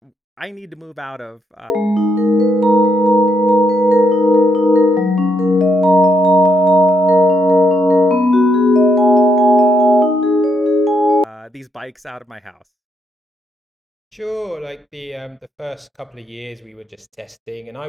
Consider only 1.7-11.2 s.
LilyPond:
\new Staff \with { instrumentName = "Vibraphone" } { \time 5/4 \key gis \minor \tempo 4 = 94 << { r4 \tuplet 3/2 { r8 ais''4 } r2. | r4 \tuplet 3/2 { r8 ais''4 } r2. | r4 \tuplet 3/2 { r8 gis''4 } r2 \tuplet 3/2 { r8 gis''4 } | } \\ { \tuplet 3/2 { gis8 dis'8 ais'8 b'4 b'8 ais''8 b'8 ais''8 b'8 ais'8 dis'8 ais'8 dis'8 ais'8 } | \tuplet 3/2 { fis8 cis'8 ais'8 dis''4 dis''8 ais''8 dis''8 ais''8 dis''8 ais'8 cis'8 ais'8 cis'8 ais'8 } | \tuplet 3/2 { b8 fis'8 gis'8 dis''4 dis''8 gis''8 dis''8 gis''8 dis'8 gis'8 cis''8 gis'4 cis''8 } | } >> }